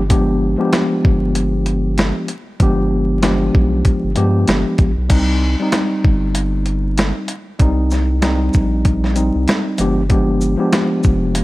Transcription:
Already playing: G1
0.09 F3 G#3 B3 D4 G4, kick, closed hi-hat
0.58 F3 G#3 B3 D4 G4
0.73 snare, closed hi-hat
1.05 G1, kick
1.35 closed hi-hat
1.66 closed hi-hat
1.98 snare, closed hi-hat
2.28 closed hi-hat
2.60 G1 F3 G#3 B3 D4 G4, kick, closed hi-hat
3.22 F3 G#3 B3 D4 G4, snare, closed hi-hat
3.55 B1, kick
3.85 kick, closed hi-hat
4.04 G1
4.15 G2 F3 G#3 B3 D4 G4, closed hi-hat
4.48 G1, snare, closed hi-hat
4.78 A#1, kick, closed hi-hat
4.98 B1
5.09 C2 G3 C4 D#4, kick, closed hi-hat, crash
5.60 G3 C4 D#4
5.72 finger snap, snare, closed hi-hat
6.05 G1, kick
6.35 closed hi-hat
6.66 closed hi-hat
6.97 finger snap, snare, closed hi-hat
7.28 closed hi-hat
7.59 C2 G3 C4 D#4, kick, closed hi-hat
7.91 snare, shaker
8.21 G3 C4 D#4, finger snap, snare, closed hi-hat
8.53 A#1, kick, shaker
8.85 kick, closed hi-hat
9.04 snare
9.14 G3 C4 D#4, closed hi-hat, shaker
9.35 C2
9.48 finger snap, snare, closed hi-hat
9.78 G1 F3 G#3 B3 D4 G4, closed hi-hat, shaker
10.09 F3 G#3 B3 D4 G4, kick, closed hi-hat
10.41 shaker
10.58 F3 G#3 B3 D4 G4
10.73 finger snap, snare, closed hi-hat
11.03 F1, kick, shaker
11.35 closed hi-hat

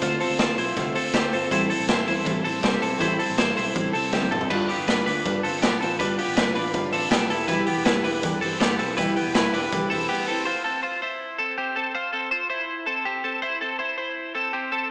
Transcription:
0.01 D2 D3 A3 C4 F4 C5, kick, closed hi-hat
0.20 C4 F4 A4 C5, open hi-hat
0.30 D2
0.38 A3 C4 F4 C5, kick, snare, closed hi-hat
0.57 B1 C4 E4 F4 C5, open hi-hat
0.76 C2 D3 A3 C4 F4 C5, kick, closed hi-hat
0.94 D2 C4 F4 A4 C5, open hi-hat
1.13 D2 A3 C4 F4 G4 C5, kick, snare, closed hi-hat
1.32 G1 C4 F4 A4 C5, open hi-hat
1.51 A1 A2 E3 G3 C4 E4 A4 C5, kick, closed hi-hat
1.70 G3 C4 E4 A4, open hi-hat
1.80 A1
1.87 G3 C4 E4 A4 C5, kick, snare, closed hi-hat
2.06 E2 G3 C4 E4 A4 C5, open hi-hat
2.24 A2 E3 G3 C4 E4 A4, kick, closed hi-hat
2.42 A1 G3 C4 E4 A4, open hi-hat
2.60 C2 G3 C4 E4 G4 A4, kick, closed hi-hat
2.64 C4, snare
2.79 B1 G3 C4 E4 A4, open hi-hat
2.98 A1 A2 E3 G3 C4 E4 A4 C5, kick, closed hi-hat
3.17 G3 C4 E4 A4, open hi-hat
3.30 A1
3.36 G3 C4 E4 A4 C5, kick, snare, closed hi-hat
3.55 B1 G3 C4 E4 A4 C5, open hi-hat
3.74 A1 A2 E3 G3 C4 E4 A4, kick, closed hi-hat
3.92 C2 G3 C4 E4 A4, open hi-hat
4.12 D2 G3 C4 E4 G4 A4, kick, snare
4.22 high tom
4.31 F1 G3 C4 E4 A4, mid tom
4.41 floor tom
4.50 G1 G3 D4 F4 B4, kick, crash
4.69 B3 D4 F4 G4 B4, open hi-hat
4.78 G1
4.86 G3 D4 F4 B4, kick, snare, closed hi-hat
5.06 D2 D4 F4 B4, open hi-hat
5.25 G2 G3 D4 F4 B4, kick, closed hi-hat
5.43 G1 C4 D4 F4 A4 B4, open hi-hat
5.62 B1 G3 B3 D4 F4 G4 B4, kick, snare, closed hi-hat
5.80 A1 C4 D4 F4 A4 B4, open hi-hat
5.99 G1 G3 D4 F4 B4, kick, closed hi-hat
6.16 B3 D4 F4 G4 B4, open hi-hat
6.28 G1
6.35 G3 D4 F4 B4, kick, snare, closed hi-hat
6.54 A1 D4 F4 B4, open hi-hat
6.72 G1 G3 D4 F4 B4, kick, closed hi-hat
6.91 A1 C4 D4 F4 A4 B4, open hi-hat
7.10 B1 G3 B3 D4 F4 G4 B4, kick, snare, closed hi-hat
7.30 E1 E4 G4 A4 B4, open hi-hat
7.48 E3 G3 E4 G4 B4, kick, closed hi-hat
7.66 B3 E4 G4 B4, open hi-hat
7.77 E1
7.84 G3 E4 G4 B4, kick, snare, closed hi-hat
8.04 E1 D4 E4 G4 B4, open hi-hat
8.23 E2 E3 G3 E4 G4 B4, kick, closed hi-hat
8.41 G2 C4 E4 G4 A4 B4, open hi-hat
8.60 G1 G3 B3 E4 G4 B4, kick, snare, closed hi-hat
8.79 B1 C4 G4 A4 B4, open hi-hat
8.83 E4
8.97 E1 E3 G3 E4 G4 B4, kick, closed hi-hat
9.16 B3 E4 G4 B4, open hi-hat
9.26 E1
9.34 G3 E4 G4 B4, kick, snare, closed hi-hat
9.53 E1 D4 E4 G4 B4, open hi-hat
9.71 F1 E3 G3 E4 G4 B4, kick, closed hi-hat
9.90 E1 C4 E4 G4 A4 B4, open hi-hat
10.09 G3 B3 E4 G4 B4
10.27 C4 E4 G4 A4 B4
10.46 F4 C5
10.64 C4 A4
10.83 F4 C5
11.02 E4 C5
11.39 C4 A4
11.58 C4 G4
11.76 C4 A4
11.95 F4 C5
12.13 C4 A4
12.31 F4 C5
12.50 E4 C5
12.86 C4 A4
13.05 C4 G4
13.24 C4 A4
13.42 E4 C5
13.61 C4 A4
13.79 E4 C5
13.98 E4 C5
14.35 C4 A4
14.53 C4 G4
14.72 C4 A4

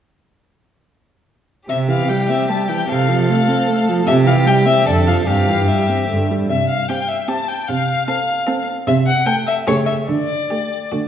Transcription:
1.69 C3 G4 E5
1.88 E3 F5
2.09 G3 G5
2.29 C4 E5
2.49 G3 A5
2.69 E3 G5
2.89 C3 A4 F5
3.09 F3
3.28 A3 F5
3.48 C4
3.68 A3
3.88 F3
4.07 C3 G4 E5
4.26 E3 F5
4.46 G3 G5
4.66 C4 E5
4.86 F2 D3 A4 D5
5.07 F3 F5
5.26 G2 C3 G4 F5
5.48 E3
5.68 G3 E5
5.89 C4
6.09 G2 D3
6.31 G3
6.49 C3 E5
6.69 F5
6.89 C4 G4 G5
7.08 E5
7.28 C4 G4 A5
7.48 G5
7.68 C3 F5
8.08 C4 A4 F5
8.47 C4 A4
8.87 C3 E5
9.07 F#5
9.26 A3 A4 G5
9.47 E5
9.67 C#3 A3 G4 C#5
9.86 E5
10.08 D3 D5
10.50 A3 G4
10.92 D3 A3 F#4

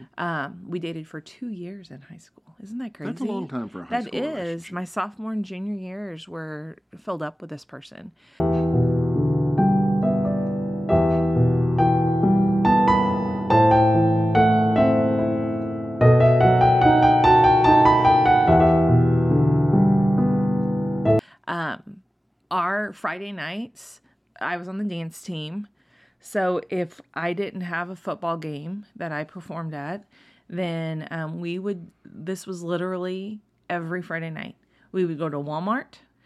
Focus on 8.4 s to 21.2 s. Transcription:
Already playing: E2 G4 E5
8.73 B2
9.16 D3
9.58 G3 G5
10.03 B3 E5
10.25 D5
10.89 E2 G4 E5
11.36 B2
11.78 E3 G5
12.23 G3
12.65 B3 A5
12.88 B5
13.50 A2 C5 A5
13.71 G5
13.94 E3
14.35 A3 F#5
14.76 C4 E5
15.18 E4
16.01 B2 A4 D#5
16.20 E5
16.41 F#3 F#5
16.61 G5
16.81 D#4 F#5
17.03 G5
17.24 F#4 A5
17.44 G5
17.64 D#4 A5
17.85 B5
18.05 G5
18.26 F#5
18.47 E2 G4 E5
18.52 F#5
18.60 G4 E5
18.88 B2
19.31 D3
19.73 G3
20.18 B3
21.05 A2 A4 E5

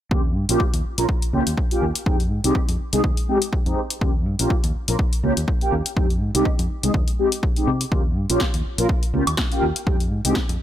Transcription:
0.11 D#2 A#3 C#4 F4 G4, kick
0.35 G2
0.49 A#1 A#3 C#4 F4 G4, closed hi-hat
0.60 kick
0.74 D#2, closed hi-hat
0.84 muted fingered electric bass stroke
0.97 A#1 A#3 C#4 F4 A#4, closed hi-hat
1.09 kick
1.22 closed hi-hat
1.33 C#2 A#3 C#4 F4 G4
1.47 D#2, closed hi-hat
1.57 kick
1.71 A#3 C#4 F4 G4, closed hi-hat
1.82 D#2
1.95 closed hi-hat
2.06 F2 G#3 C4 D#4 G4, kick
2.20 closed hi-hat
2.31 G#2
2.44 C2 G#3 C4 D#4 G4, closed hi-hat
2.55 kick
2.69 F2, closed hi-hat
2.80 muted fingered electric bass stroke
2.92 C2 G#3 C4 D#4 G#4, closed hi-hat
3.04 D#2, kick
3.17 closed hi-hat
3.28 G#3 C4 D#4 G4
3.42 closed hi-hat
3.53 kick
3.66 F2 G#3 C4 D#4 G4, closed hi-hat
3.90 closed hi-hat
4.01 D#2 A#3 C#4 F4 G4, kick
4.26 G2
4.39 A#1 A#3 C#4 F4 G4, closed hi-hat
4.50 kick
4.64 D#2, closed hi-hat
4.75 muted fingered electric bass stroke
4.88 A#1 A#3 C#4 F4 A#4, closed hi-hat
4.99 kick
5.13 closed hi-hat
5.23 C#2 A#3 C#4 F4 G4
5.37 D#2, closed hi-hat
5.48 kick
5.61 A#3 C#4 F4 G4, closed hi-hat
5.72 D#2
5.86 closed hi-hat
5.96 F2 G#3 C4 D#4 G4, kick
6.10 closed hi-hat
6.21 G#2
6.34 C2 G#3 C4 D#4 G4, closed hi-hat
6.45 kick
6.59 F2, closed hi-hat
6.70 muted fingered electric bass stroke
6.83 C2 G#3 C4 D#4 G#4, closed hi-hat
6.94 D#2, kick
7.08 closed hi-hat
7.18 G#3 C4 D#4 G4
7.32 closed hi-hat
7.43 kick
7.56 G#3 C4 D#4 G4, closed hi-hat
7.67 C3
7.81 closed hi-hat
7.92 D#2 A#3 C#4 F4 G4, kick
8.16 G2
8.29 A#1 A#3 C#4 F4 G4, closed hi-hat
8.40 kick, snare
8.54 D#2, closed hi-hat
8.65 muted fingered electric bass stroke
8.78 A#1 A#3 C#4 F4 A#4, closed hi-hat
8.89 kick
9.03 closed hi-hat
9.13 C#2 A#3 C#4 F4 G4
9.27 D#2, closed hi-hat, high woodblock
9.37 kick, snare
9.51 A#3 C#4 F4 G4, closed hi-hat
9.62 D#2
9.76 closed hi-hat
9.87 F2 G#3 C4 D#4 G4, kick
10.00 closed hi-hat
10.11 G#2
10.24 C2 G#3 C4 D#4 G4, closed hi-hat
10.35 kick, snare
10.49 F2, closed hi-hat

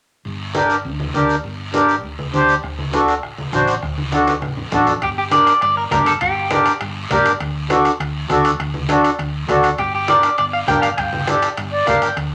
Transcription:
0.25 G1, high conga, long guiro
0.55 D4 G4 A#4, high conga, short guiro
0.70 short guiro
0.85 D2, high conga, long guiro
1.00 high conga
1.14 D2 D4 G4 A#4, high conga, short guiro
1.29 short guiro
1.44 G1, high conga, long guiro
1.73 D4 G4 A#4, high conga, short guiro
1.89 short guiro
2.04 D2, high conga, long guiro
2.19 high conga
2.33 D2 D4 G4 C5, high conga, short guiro
2.49 short guiro
2.63 D2, bombo low, bombo rim, high conga, long guiro
2.79 high conga
2.93 D4 F#4 A4, bombo rim, high conga, short guiro
3.08 bombo rim, short guiro
3.23 A1, bombo rim, high conga, long guiro
3.38 high conga
3.52 A1 D4 F#4 C5, bombo low, bombo rim, high conga, short guiro
3.68 bombo rim, short guiro
3.82 D2, bombo low, bombo rim, high conga, long guiro
3.98 high conga
4.12 D4 F#4 A4, bombo rim, high conga, short guiro
4.27 bombo rim, high conga, short guiro
4.42 A1, bombo rim, high conga, long guiro
4.57 low conga
4.72 A1 D4 F#4 A4, bombo low, bombo rim, low conga, short guiro
4.87 bombo rim, low conga, short guiro
5.02 G1 G4, bombo low, bombo rim, high conga, high timbale, long guiro
5.18 G4
5.31 D4 G4 A#4 D5, bombo rim, high conga, high timbale, short guiro
5.47 bombo rim, high timbale, short guiro
5.61 G1 D5, bombo rim, high conga, high timbale, long guiro
5.77 A#4
5.91 G1 D4 G4 A#4, bombo low, bombo rim, high conga, high timbale, low timbale, short guiro
6.06 A4, bombo rim, high timbale, short guiro
6.21 G1 G4, bombo low, bombo rim, high conga, high timbale, long guiro
6.51 D4 G4 A#4, bombo rim, high conga, high timbale, short guiro
6.66 bombo rim, high timbale, short guiro
6.80 G1, bombo rim, high conga, high timbale, long guiro
7.10 G1 D4 G4 A#4, bombo low, bombo rim, high conga, high timbale, low timbale, short guiro
7.25 bombo rim, high timbale, short guiro
7.40 D2, bombo low, bombo rim, high conga, high timbale, long guiro
7.70 D4 F#4 A4, bombo rim, high conga, high timbale, short guiro
7.85 bombo rim, high timbale, short guiro
8.00 D2, bombo rim, high conga, high timbale, long guiro
8.30 D2 D4 F#4 A4, bombo low, bombo rim, high conga, high timbale, short guiro
8.45 bombo rim, high timbale, short guiro
8.59 D2, bombo low, bombo rim, high conga, high timbale, long guiro
8.74 high conga
8.89 D4 F#4 A4, bombo rim, high conga, high timbale, short guiro
9.04 bombo rim, high timbale, short guiro
9.19 D2, bombo rim, high conga, high timbale, long guiro
9.48 D2 D4 F#4 A4, bombo low, bombo rim, high conga, high timbale, low timbale, short guiro
9.63 bombo rim, high timbale, short guiro
9.78 G1 G4, bombo low, bombo rim, high conga, high timbale, long guiro
9.95 G4
10.08 D4 G4 A#4 D5, bombo rim, high conga, high timbale, short guiro
10.23 bombo rim, high timbale, short guiro
10.38 G1 D5, bombo rim, high conga, high timbale, long guiro
10.53 F5
10.68 G1 D4 G4 A#4 G5, bombo low, bombo rim, high conga, high timbale, low timbale, short guiro
10.82 F5, bombo rim, high timbale, short guiro
10.97 G1 G5, bombo low, bombo rim, high conga, high timbale, long guiro
11.13 high conga
11.27 D4 G4 A4, bombo rim, high conga, high timbale, short guiro
11.42 bombo rim, high timbale, short guiro
11.57 G1, bombo rim, high conga, high timbale, long guiro
11.73 D5
11.86 G1 D4 G4 A#4 F5, bombo low, bombo rim, high conga, high timbale, low timbale, short guiro
12.02 G5, bombo rim, high timbale, short guiro
12.17 D2, bombo low, bombo rim, high conga, high timbale, long guiro

